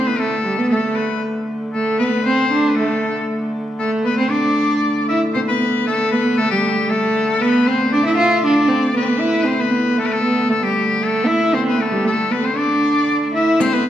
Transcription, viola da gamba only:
0.07 B3
0.19 A3
0.44 G3
0.59 B3
0.72 A3
1.75 A3
2.00 B3
2.26 C4
2.52 D4
2.78 A3
3.80 A3
4.05 B3
4.18 C4
4.31 D4
5.10 E4
5.35 C4
5.48 B3
5.87 A3
6.12 B3
6.38 A3
6.51 G3
6.90 A3
7.41 B3
7.67 C4
7.93 D4
8.05 E4
8.17 F4
8.44 D4
8.68 C4
8.94 B3
9.02 C4
9.07 B3
9.19 E4
9.45 C4
9.60 B3
9.97 A3
10.23 B3
10.49 A3
10.62 G3
11.02 A3
11.27 E4
11.54 B3 C4
11.58 C4
11.66 B3
11.78 A3
11.91 G3
12.05 A3
12.31 B3
12.42 C4
12.56 D4
13.34 E4
13.60 C4
13.73 B3

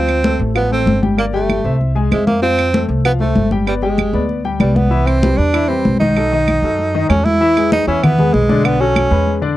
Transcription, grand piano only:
Already playing: F3 F4 F5
0.24 A3 A4 C5
0.55 F3 F4 F5
0.71 A3 A4 C5
1.02 G3 G4 G5
1.17 A#3 A#4 D5
1.33 G3 G4 G5
1.65 C4 C5 E5
1.95 G#3 G#4 G#5
2.11 C4 C5 E5
2.42 F3 F4 F5
2.74 A3 A4 C5
3.05 F3 F4 F5
3.20 A3 A4 C5
3.52 G3 G4 G5
3.66 B3 B4 D5
3.82 G#3 G4 G5
4.14 B3 B4 D5
4.45 G3 G4 G5
4.60 B3 B4 D5
4.90 E3 E4 E5
5.22 G3 G4 B4
5.53 E3 E4 E5
5.69 G3 G4 B4
6.01 D#3 D#4 D#5
6.16 F#3 F#4 A4
6.32 D#3 D#4 D#5
6.64 F#3 F#4 A4
6.94 D#3 D#4 D#5
7.10 F#3 F#4 A4
7.41 E3 E4 E5
7.57 G#3 G#4 B4
7.87 E3 E4 E5
8.19 G#3 G#4 B4
8.49 D3 D4 D5
8.80 F#3 F#4 A4
9.11 G#3 G#4 B4
9.41 D3 D4 D5

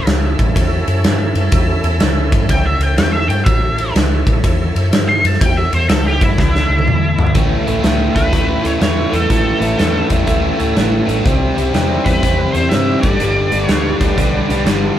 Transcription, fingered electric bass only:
0.07 C#2
0.39 A1
0.56 E2
0.87 F#2
1.05 G2
1.35 F#2
1.52 E2
1.84 E2
2.01 C#2
2.32 G1
2.49 C#2
2.79 C#2
2.97 E2
3.28 G2
3.46 A1
3.95 C#2
4.27 A1
4.44 E2
4.75 F#2
4.92 G2
5.24 F#2
5.41 E2
5.73 E2
5.89 C#2
6.22 G1
6.38 C#2
6.70 C#2
6.87 E2
7.18 G2
7.35 A1
7.67 A1
7.84 C#2
8.16 C#2
8.33 D2
8.64 D2
8.81 E2
9.13 E2
9.30 A1
9.60 A1
9.79 E2
10.11 E2
10.27 D2
10.60 D2
10.76 A1
11.08 A1
11.26 C2
11.57 C2
11.74 E2
12.06 E2
12.23 E2
12.54 E2
12.71 G2
13.04 G1
13.21 G1
13.52 G1
13.69 D2
14.01 D2
14.18 B1
14.49 B1
14.65 G1

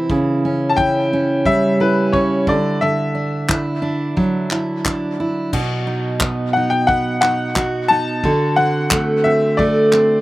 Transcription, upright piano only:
0.70 A5
0.77 G5
1.46 E5
1.81 B4
2.12 C#5
2.49 D5
2.81 E5
6.53 F#5
6.70 G5
6.87 F#5
7.21 F#5
7.88 A5
8.56 F#5
9.24 E5
9.57 D5

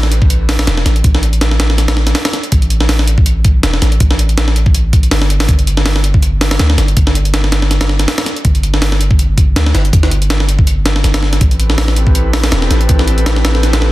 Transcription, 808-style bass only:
Already playing: A1
0.67 E1
0.86 A1
1.04 A1
2.52 A1
3.63 E1
3.82 A1
4.00 A1
5.11 G1
5.49 G1
6.60 D2
6.78 G1
6.97 G1
8.45 G1
9.56 D2
9.75 G1
9.93 G1
11.04 G1
11.41 A1
12.52 E1
12.70 A1
12.89 A1

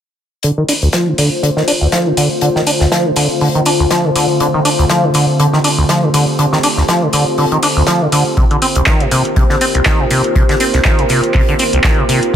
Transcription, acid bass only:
0.44 D3
0.57 D#3
0.68 D4
0.82 D2
0.93 F3
1.07 D3
1.18 D3
1.43 D3
1.57 D#3
1.68 D4
1.81 D2
1.92 F3
2.06 D3
2.17 D3
2.42 D3
2.56 D#3
2.67 D4
2.81 D2
2.92 F3
3.05 D3
3.16 D3
3.41 D3
3.55 D#3
3.66 D4
3.80 D2
3.91 F3
4.05 D3
4.16 D3
4.40 D3
4.54 D#3
4.65 D4
4.79 D2
4.90 F3
5.04 D3
5.15 D3
5.40 D3
5.53 D#3
5.64 D4
5.78 D2
5.89 F3
6.03 D3
6.14 D3
6.39 D3
6.53 D#3
6.64 D4
6.77 D2
6.88 F3
7.02 D3
7.13 D3
7.38 D3
7.52 D#3
7.63 D4
7.76 D2
7.87 F3
8.01 D3
8.12 D3
8.37 C3
8.51 D3
8.62 C4
8.76 C2
8.87 D#3
9.01 C3
9.12 C3
9.36 C3
9.50 D3
9.61 C4
9.75 C2
9.86 D#3
10.00 C3
10.11 C3
10.36 C3
10.49 D3
10.60 C4
10.74 C2
10.85 D#3
10.99 C3
11.10 C3
11.35 C3
11.48 D3
11.59 C4
11.73 C2
11.84 D#3
11.98 C3
12.09 C3

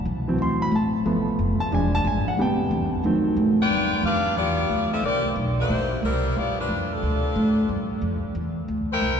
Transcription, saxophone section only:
3.62 F4 B4 D5 G5
4.05 D4 G4 B4 F5
4.38 B3 F4 G4 D5
4.93 C4 F4 A4 E5
5.05 C4 G4 A#4 D5
5.60 A#3 E4 G4 C5
6.05 G3 C4 E4 A#4
6.38 B3 F4 G4 D5
6.60 G3 D4 F4 B4
6.93 G3 D4 F4 A4
8.93 E4 A#4 C5 G5

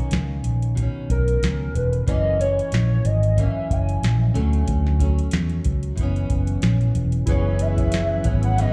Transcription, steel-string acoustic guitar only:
Already playing: D#3 A#3 C#4
0.75 B2 D#3
0.82 C#4
2.07 F#2 E3 A#3 C#4
2.39 E3 A#3 C#4
3.37 F#2 E3 A#3 C#4
4.34 D3 F#3 A3 C#4
4.99 F#3 A3 C#4
5.96 F#2 E3
6.01 B3 C#4
7.28 F#2 E3 B3 C#4
8.24 E3 B3 C#4
8.57 F#2 E3 B3 C#4

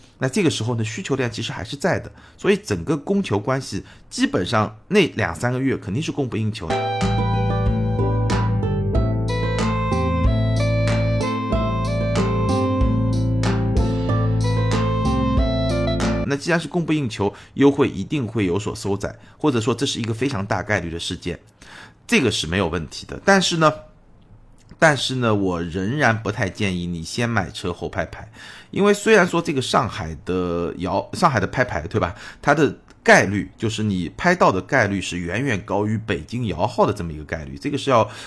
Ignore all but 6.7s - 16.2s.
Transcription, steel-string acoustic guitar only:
Already playing: A2 B4
6.70 G4
7.01 G3
7.33 B4
7.66 A2
7.99 G4
8.30 G3
8.95 A2
9.60 A3
9.92 C4
10.23 A2
10.56 E4
10.87 A3
11.21 C4
11.53 A2
12.17 G3
12.49 C4
12.81 A2
13.13 E4
13.46 G3
13.77 A2
14.09 A2
14.73 A3
15.05 C4
15.37 A2
15.70 F4
16.02 A3

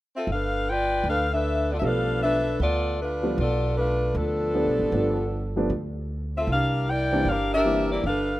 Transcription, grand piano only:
1.81 F3 G3 A3 B3 D4
3.23 F3 G3 A3 B3 D4
4.54 F3 G3 A3 B3 D4
4.93 F3 G3 A3 B3 D4
5.56 F3 G3 A3 B3 D4
7.12 E3 G3 A#3 C4 D4
7.65 E3 G3 A#3 C4 E4

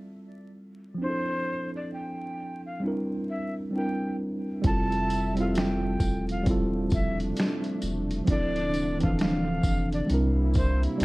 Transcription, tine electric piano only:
Already playing: G3 C4 E4 F4 A4
0.94 F3 C4
1.02 D4 E4
1.09 A4
2.80 G3 C4 D4
2.86 E4 A#4
3.71 G3 C4 D4
3.77 E4 A#4
4.62 G3 C4 E4
4.68 F4 A4
5.34 G3 C4 E4
5.40 F4 A4
6.43 G3 C4 E4
6.49 F4 A4
8.25 F3 C4 D4
8.31 E4 A4
8.98 E3 C4 D4
9.04 E3 F3 A4
10.06 G3 C4 D4
10.12 E4 A#4
10.97 G3 C4 D4

